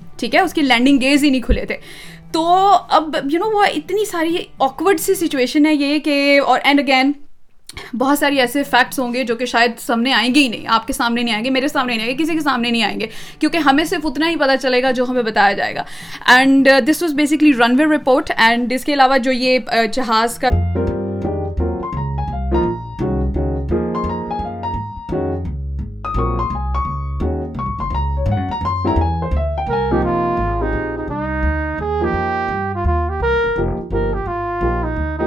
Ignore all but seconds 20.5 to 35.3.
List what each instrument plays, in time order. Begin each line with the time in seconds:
Already playing: upright piano F5
20.52 upright bass F2
20.75 upright piano G3 C4 F4 A#4
20.87 upright bass G2
21.22 upright bass F2, upright piano D#3 G#3 D4 G4
21.57 upright bass D#2, upright piano F#3 C4 F4 A#4
21.80 upright piano C6, muted upright bass stroke
21.93 upright bass C#2
21.97 upright piano A#5
22.18 upright piano G#5
22.28 upright bass C2
22.33 upright piano F5
22.51 upright piano F3 A#3 D#4 F4 A#5
22.63 upright bass A#1
22.99 upright bass C2, upright piano D#3 G#3 C#4 F#4
23.34 upright bass C#2, upright piano D#3 G#3 C#4 F#4
23.69 upright bass D#2, upright piano F3 A#3 D#4 G#4
23.95 upright piano C6
24.04 upright bass F2
24.09 upright piano A#5
24.27 upright piano G#5, muted upright bass stroke
24.39 upright bass F#2
24.45 upright piano F5
24.63 upright piano A#5
24.74 upright bass G#2
24.97 muted upright bass stroke
25.09 upright bass F2, upright piano D#3 G#3 C#4
25.13 upright piano F#4
25.45 upright bass C#2
25.79 upright bass G#1
26.05 upright piano D#6
26.14 upright bass A#1, upright piano F#3 C4 F4 A#4
26.19 upright piano C#6
26.39 upright piano C6
26.50 upright bass C2
26.55 upright piano G#5
26.75 upright piano C#6
26.85 upright bass C#2
27.20 upright bass D#2, upright piano D#3 G#3 C#4 F#4
27.54 upright bass C2
27.59 upright piano C#6
27.66 upright bass G#1
27.79 upright bass F#1, upright piano C6
27.90 upright bass C#2
27.95 upright piano A#5
28.17 upright piano C#5
28.26 upright bass G#2
28.31 upright piano F#5
28.37 upright bass F#2
28.49 upright bass D#2, upright piano A#5
28.61 upright bass F#2
28.65 upright piano C6
28.84 upright piano D3 G3 C4 E4 A#5
28.96 upright bass E2
29.01 upright piano G#5
29.22 upright piano C5
29.31 upright bass D2
29.37 upright piano E5
29.58 upright piano G5
29.66 upright bass C2, trumpet A#4
29.73 upright piano G#5
29.91 upright piano C3 F3 A#3 D#4, trumpet G4
30.02 upright bass F1, trumpet F4
30.37 upright bass G#1
30.60 upright piano C4 F4 G4 G#4, trumpet D#4
30.73 upright bass A#1
30.98 trumpet D#4
31.08 upright bass C2, trumpet D#4
31.43 upright bass D2
31.78 upright bass D#2, trumpet G#4
32.01 upright piano F3 A#3 D#4 G4, trumpet G4
32.13 upright bass F2
32.48 upright bass G2
32.75 trumpet F4
32.84 upright bass D#2, trumpet F4
33.09 trumpet G4
33.20 upright bass C2, trumpet A#4
33.32 upright bass G#1
33.44 upright bass F1
33.56 upright bass F1, upright piano F3 A#3 D#4 G4
33.78 muted upright bass stroke
33.90 upright bass G1, upright piano F3 A#3 D#4 G4, trumpet A#4
34.14 trumpet G4
34.26 upright bass G#1, trumpet F4
34.61 upright bass A#1, upright piano F3 A#3 D#4 G4
34.83 trumpet D#4
34.96 upright bass D2
35.19 upright piano F3 A#3 D#4 G4, trumpet D#4